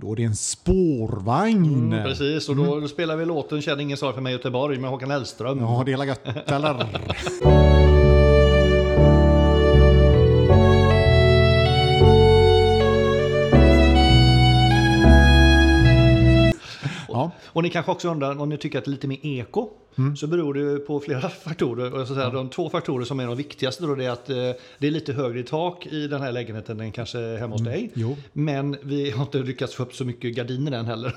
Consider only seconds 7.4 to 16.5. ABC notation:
X:1
M:4/4
L:1/16
Q:1/4=79
K:F#m
V:1 name="Violin"
c2 d6 d6 B2 | c2 e4 f2 f4 c2 d2 | e2 f4 g2 g4 e2 e2 |]
V:2 name="Grand piano"
[A,DF]8 [A,EFd]8 | [A,Fc]8 [A,FA]8 | [B,Ec]8 [B,Ee]8 |]
V:3 name="Grand piano" clef=bass
F,6 z8 z2 | z16 | C,6 z8 z2 |]
V:4 name="Analog synth pad"
[F,DFA]16 | [C,A,]16 | [C,G,B,E]16 |]
V:5 name="Fingered electric bass" clef=bass
D,,3 C,,4- C,, D,,4 C,,2 E,,,2 | F,,,3 E,,,4- E,,, F,,,8 | C,,3 B,,,4- B,,, C,,4 B,,,2 B,,,2 |]